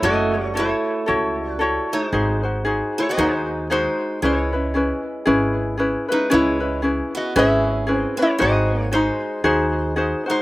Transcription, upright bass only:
0.02 F#1
1.09 C#2
2.13 G#1
3.18 D#2
4.23 C#2
5.27 G#1
6.32 C#2
7.36 G#1
8.41 G#1
9.44 D#2

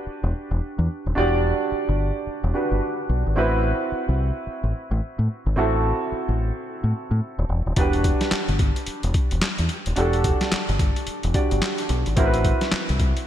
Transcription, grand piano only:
Already playing: D4 F#4 G4 B4
1.15 D4 F#4 G4 D5
2.54 D4 F#4 G4 B4
3.36 C4 E4 F#4 B4
5.56 C4 E4 F#4 A4
7.76 D4 F#4 G4 B4
9.96 D4 F#4 G4 A4
11.34 D4 F#4 G4 D5
12.16 C4 E4 F#4 A#4
12.25 B4

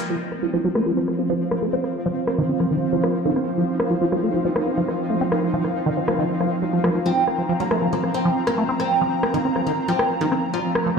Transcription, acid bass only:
0.10 F3
0.43 F3
0.54 F3
0.64 F#3
0.75 A3
0.86 F3
0.97 F3
1.19 C4
1.30 F3
1.62 A3
1.73 C4
2.06 F3
2.38 D#3
2.49 C4
2.60 F3
2.71 D#3
2.93 F3
3.25 D#3
3.36 C4
3.58 F3
3.90 F3
4.01 F3
4.12 F#3
4.23 A3
4.34 F3
4.45 F3
4.67 C4
4.77 F3
5.10 A3
5.21 C4
5.54 F3
5.86 D#3
5.97 C4
6.08 F3
6.19 D#3
6.40 F3
6.62 F#3
6.73 F3
6.84 F3
6.95 F3
7.06 F3
7.38 F3
7.49 F3
7.60 F#3
7.71 A3
7.82 F3
7.93 F3
8.14 C4
8.25 F3
8.58 A3
8.69 C4
9.01 F3
9.34 D#3
9.45 C4
9.56 F3
9.67 D#3
9.88 F3
10.21 D#3
10.32 C4
10.54 F3
10.86 F3

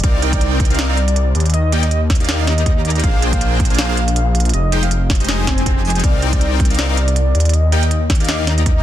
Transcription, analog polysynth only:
0.04 C4 D#4 A#4 D5 F5
0.22 C4 D#4 A#4 D5 G5
0.70 C4 D#4 A#4 D5 F5
0.89 C4 D#4 A#4 D5 F5
1.72 A#3 D#4 G4 D5 G5
2.20 A#3 D#4 G4 D5 F5
2.47 A#3 D#4 G4 D5 A#5
3.04 A#3 D4 G#4 C5 F5
3.22 A#3 D4 G#4 C5 G5
3.70 A#3 D4 G#4 C5 F5
3.89 A#3 D4 G#4 C5 F5
4.72 G#3 D#4 G4 C5 G5
5.20 G#3 D#4 G4 C5 D#5
5.47 G#3 D#4 G4 C5
6.04 C4 D#4 A#4 D5 F5
6.22 C4 D#4 A#4 D5 G5
6.70 C4 D#4 A#4 D5 F5
6.89 C4 D#4 A#4 D5 F5
7.72 A#3 D#4 G4 D5 G5
8.20 A#3 D#4 G4 D5 F5
8.47 A#3 D#4 G4 D5 A#5

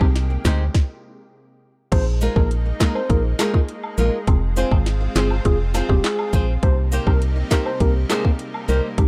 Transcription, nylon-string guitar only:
0.30 muted nylon-string guitar stroke
0.44 G#3 D#4 G4 C5
2.21 G#3 D#4 F4 A#4
2.65 muted nylon-string guitar stroke
2.80 G#3 D#4 F4 A#4
3.39 G#3 D#4 F4 A#4
3.98 G#3 D#4 F4 A#4
4.56 C4 F4 G#4 C5
5.01 muted nylon-string guitar stroke
5.15 C4 F4 G#4 C5
5.74 C4 F4 G#4 C5
6.33 C4 F4 G#4 C5
6.92 A#3 D#4 G4 C5
7.36 muted nylon-string guitar stroke
7.50 A#3 D#4 G4 C5
8.09 A#3 D#4 G4 C5
8.68 A#3 D#4 G4 C5

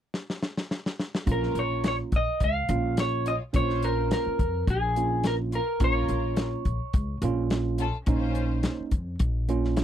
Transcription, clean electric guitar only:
1.32 A#4
1.59 C#5
1.88 C#5
2.16 D#5
2.44 F5
3.00 C#5
3.28 D#5
3.56 C#5
3.84 A#4
4.13 A#4
4.70 G#4
5.27 A#4
5.55 A#4
5.84 C#5

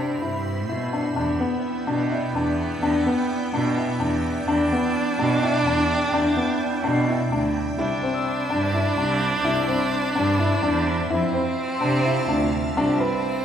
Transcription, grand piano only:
0.00 D4
0.22 E4
0.69 E4
0.93 D4
1.16 D4
1.40 B3
1.87 D4
2.11 E4
2.35 D4
2.83 D4
3.06 B3
3.53 D4
3.77 E4
4.00 D4
4.48 D4
4.72 B3
5.19 D4
5.42 E4
5.66 D4
6.13 D4
6.37 B3
6.84 D4
7.08 E4
7.32 D4
7.78 E4
8.03 C4
8.50 D4
8.74 E4
8.98 D4
9.44 E4
9.68 C4
10.16 D4
10.39 E4
10.63 D4
11.10 E4
11.34 C4
11.81 D4
12.05 E4
12.29 D4
12.77 D4
13.00 B4

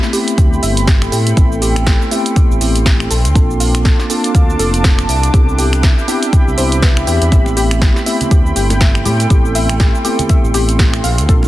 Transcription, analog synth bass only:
0.38 D2
0.63 G1
1.12 A2
1.37 A1
2.51 A1
2.61 A1
3.11 A#1
3.25 D2
3.35 A#1
4.35 D2
4.59 F1
5.09 C2
5.34 C2
6.47 C2
6.58 C2
7.07 E2
7.22 E2
7.32 A1
8.31 D2
8.56 G1
9.05 A2
9.30 A1
10.44 A1
10.54 A1
11.04 A#1
11.18 D2
11.29 A#1

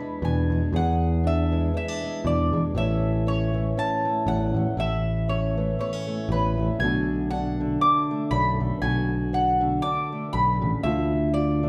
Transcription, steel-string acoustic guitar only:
Already playing: E2 E3 D4 G#4
0.00 G#3
0.23 B2 D4
0.52 G#3
0.73 E2 G#4
1.24 D4
1.52 E3 G#3
1.74 B3
1.88 D4
2.03 G#3
2.23 B2 D4
2.54 G#3
2.75 A2 E3 A3 C#4 E4
3.27 C#4
3.53 E3 A3
3.77 C#4
4.05 A3
4.27 E2 C#4
4.56 A3
4.77 A2 E4
5.29 C#4
5.57 E3 A3
5.79 B3
5.93 C#4
6.07 A3
6.30 E2 C#4
6.59 A3
6.81 B2 D3 A3 D4 F#4
7.33 D4
7.60 D3 A3
7.82 D4
8.11 A3
8.31 F#2 D4
8.61 A3
8.83 B2 F#4
9.33 D4
9.60 D3 A3
9.83 D4
10.12 A3
10.33 B2
10.61 C#3
10.85 D3 F4
11.35 F4
11.63 A3 D4

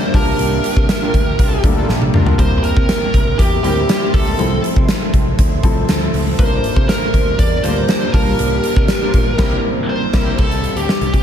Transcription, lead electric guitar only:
Already playing: C5
0.16 A#4
2.40 C5
2.59 C5
2.64 A#4
3.38 G4
3.64 G4
4.14 A4
6.39 C5
6.89 A#4
7.39 D5
7.63 C5
8.13 A#4
9.90 C5
10.39 A4
10.76 G4
11.14 G4

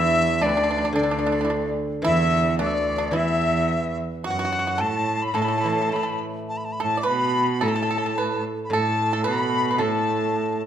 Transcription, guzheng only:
Already playing: E3 F#3 D4 F#4
0.93 D3
2.02 E3
3.11 E3
5.34 A2
5.64 E3
5.92 A3
7.61 A2
8.70 A2
9.78 A2

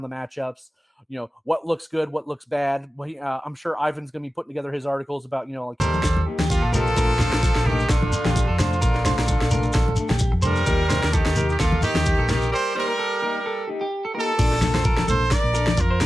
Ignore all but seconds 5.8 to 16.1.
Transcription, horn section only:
Already playing: A4 C5
6.50 A#3 F4
6.73 F4 A4
7.65 D#4 G4
7.90 D4 F4
8.60 D4 F4
10.44 G4 A#4
11.14 D#4 G4
11.49 D#4 G4
11.59 A#3 F4
11.82 D#4 G4
12.30 D#4 G4
12.53 G4 C5
12.77 G4 A#4
14.16 F4 A4
15.09 A4 C5
15.32 A#4 D5
15.80 F4 A#4

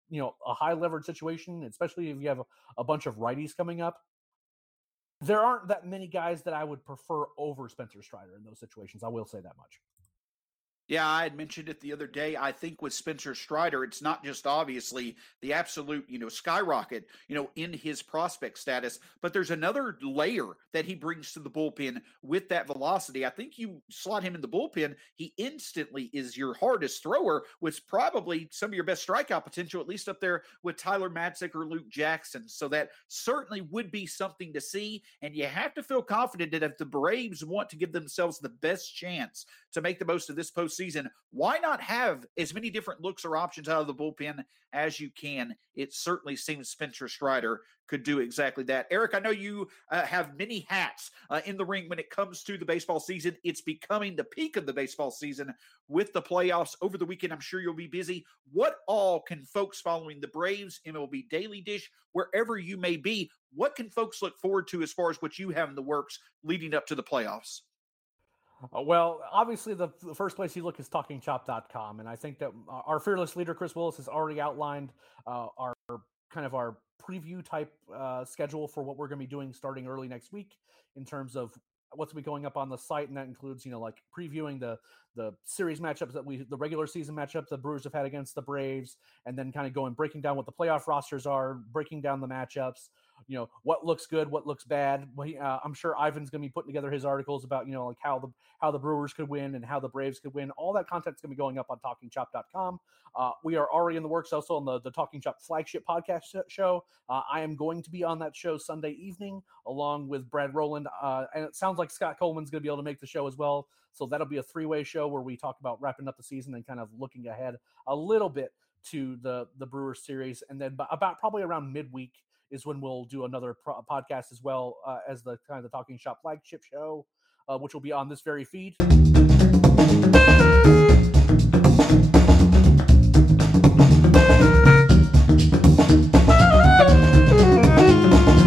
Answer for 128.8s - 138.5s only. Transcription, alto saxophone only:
130.15 C5
130.40 A#4
130.64 G#4
134.15 C5
134.42 A#4
134.66 A#4
136.30 E5
136.41 F5
136.50 D#5
136.60 F5
136.64 F#5
136.82 C#5
136.92 C5
137.31 G#4
137.44 F#4
137.57 A#3
137.67 D#4
137.79 F#4
137.90 F4

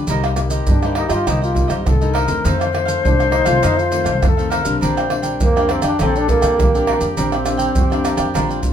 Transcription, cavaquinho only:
0.09 D#4 A#4 C5 D#5
0.25 A#4 C5 D#5
0.38 muted cavaquinho stroke
0.51 A#4 C5 D#5
0.84 A#4 C5 D#5
0.96 D#4 A#4 C5 D#5
1.10 A#4 C5 D#5
1.26 D#4 A#4 C5 D#5
1.42 A#4 C5 D#5
1.54 muted cavaquinho stroke
1.68 A#4 C5 D#5
2.01 A#4 C5 D#5
2.13 D#4 A#4 C5 D#5
2.26 A#4 C5 D#5
2.44 D#4 A4 C5 F5
2.59 A4 C5 F5
2.73 muted cavaquinho stroke
2.85 A4 C5 F5
3.19 A4 C5 F5
3.31 D#4 A4 C5 F5
3.45 A4 C5 F5
3.62 D#4 A4 C5 F5
3.77 A4 C5 F5
3.90 muted cavaquinho stroke
4.04 A4 C5 F5
4.37 A4 C5 F5
4.50 D#4 A4 C5 F5
4.64 A4 C5 F5
4.81 D4 A#4 D5 G5
4.97 A#4 D5 G5
5.10 muted cavaquinho stroke
5.22 A#4 D5 G5
5.56 A#4 D5 G5
5.70 D4 A#4 D5 G5
5.83 A#4 D5 G5
6.00 D4 A#4 D5 G5
6.15 A#4 D5 G5
6.28 muted cavaquinho stroke
6.41 A#4 D5 G5
6.74 A#4 D5 G5
6.87 D4 A#4 D5 G5
7.00 A#4 D5 G5
7.17 D4 A#4 D5 G5
7.32 A#4 D5 G5
7.45 muted cavaquinho stroke
7.57 A#4 D5 G5
7.90 A#4 D5 G5
8.04 D4 A#4 D5 G5
8.17 A#4 D5 G5
8.34 D4 A#4 D5 G5
8.49 A#4 D5 G5
8.62 muted cavaquinho stroke

